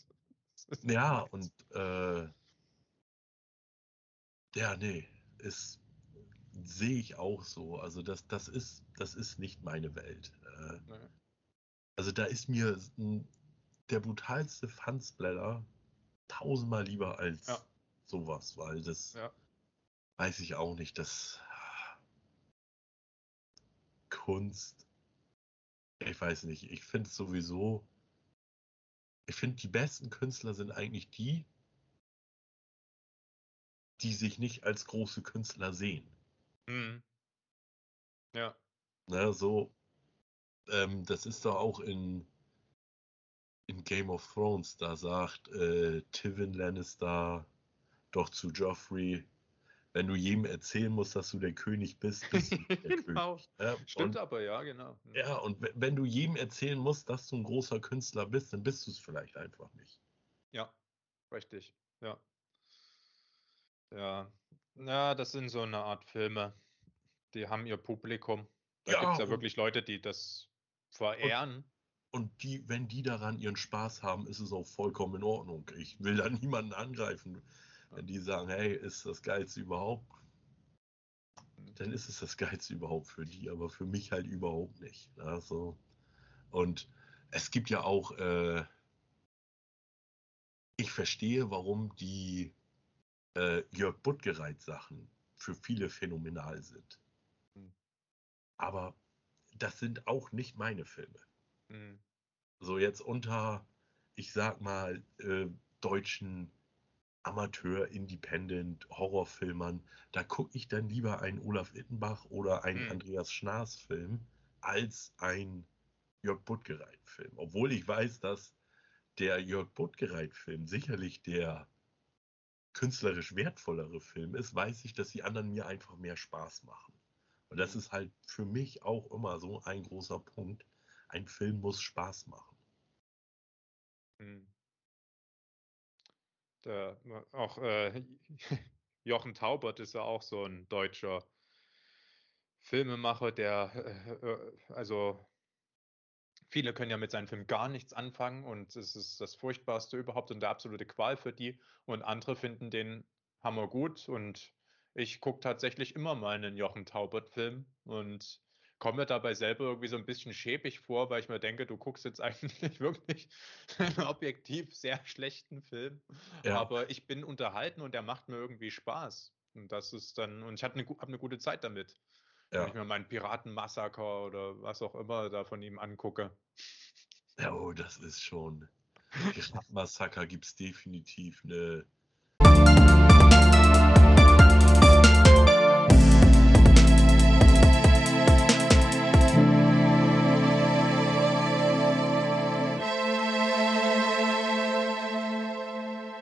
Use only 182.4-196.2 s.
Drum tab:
CC |------------------------------------------------|------------------------------------------------|x-----------------------------------------------|------------------------------------------------|
HH |x--x--x--x--x-----x--x--x--x--x--x--x-----x-----|x--x--x--x--x-x-x-o--x--x--x--x--x--------------|x--x--x--x--x-----x--x--x--x--x--x--x-----x-x-x-|x--x--x--x--x-----x--x--x--x--x--x--x-----x-x-x-|
SD |------------------------o-----------------------|------------------------o-----o-----------------|------------------------o-----------------------|------------------------o-----o-----------------|
BD |o--------o--------o--o--------------------o-----|o-----o-----------o-----------o-----------------|o--------o--------o--o--------------------o-----|o-----o-----------o-----------o-----------o-----|

CC |------------------------------------------------|------------------------------------------------|------------------------------------------------|------------------------------------------------|
HH |------------------------------------------------|------------------------------------------------|------------------------------------------------|------------------------------------------------|
SD |------------------------------------------------|------------------------------------------------|------------------------------------------------|------------------------------------------------|
BD |------------------------------------------------|------------------------------------------------|------------------------------------------------|------------------------------------------------|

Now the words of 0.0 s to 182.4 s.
ja, und äh, ja, nee, ist sehe ich auch so. Also das, das ist, das ist nicht meine Welt. Äh, nee. Also da ist mir der brutalste Fansblätter tausendmal lieber als ja. sowas, weil das ja. weiß ich auch nicht, dass Kunst, ich weiß nicht, ich finde es sowieso, ich finde die besten Künstler sind eigentlich die, die sich nicht als große Künstler sehen. Mhm. Ja. Na, so, ähm, das ist doch auch in, in Game of Thrones, da sagt äh, Tywin Lannister doch zu Joffrey, wenn du jedem erzählen musst, dass du der König bist, bist du der genau. König. Ja, Stimmt und, aber, ja, genau. Ja, und wenn du jedem erzählen musst, dass du ein großer Künstler bist, dann bist du es vielleicht einfach nicht. Ja, richtig, ja. Ja, ja, das sind so eine Art Filme, die haben ihr Publikum. Da ja, gibt es ja wirklich Leute, die das verehren. Und, und, die, wenn die daran ihren Spaß haben, ist es auch vollkommen in Ordnung. Ich will da niemanden angreifen. Wenn die sagen, hey, ist das Geilste überhaupt, dann ist es das Geilste überhaupt für die, aber für mich halt überhaupt nicht. Also, und es gibt ja auch, äh, ich verstehe, warum die äh, Jörg Buttgereit Sachen für viele phänomenal sind. Mhm. Aber das sind auch nicht meine Filme. Mhm. So jetzt unter, ich sag mal, äh, deutschen Amateur, Independent, Horrorfilmern, da gucke ich dann lieber einen Olaf Ittenbach oder einen mhm. Andreas Schnaas Film als ein Jörg Buttgereit Film. Obwohl ich weiß, dass der Jörg Buttgereit Film sicherlich der künstlerisch wertvollere Film ist, weiß ich, dass die anderen mir einfach mehr Spaß machen. Und das ist halt für mich auch immer so ein großer Punkt. Ein Film muss Spaß machen. Mhm. Der, auch äh, Jochen Taubert ist ja auch so ein deutscher Filmemacher, der äh, äh also viele können ja mit seinem Film gar nichts anfangen und es ist das Furchtbarste überhaupt und der absolute Qual für die. Und andere finden den Hammer gut und ich gucke tatsächlich immer mal einen Jochen Taubert-Film und komme mir dabei selber irgendwie so ein bisschen schäbig vor, weil ich mir denke, du guckst jetzt eigentlich wirklich einen objektiv sehr schlechten Film. Ja. Aber ich bin unterhalten und der macht mir irgendwie Spaß. Und das ist dann, und ich habe eine, hab eine gute Zeit damit. Ja. Wenn ich mir meinen Piratenmassaker oder was auch immer da von ihm angucke. Ja, oh, das ist schon. Piratenmassaker gibt es definitiv eine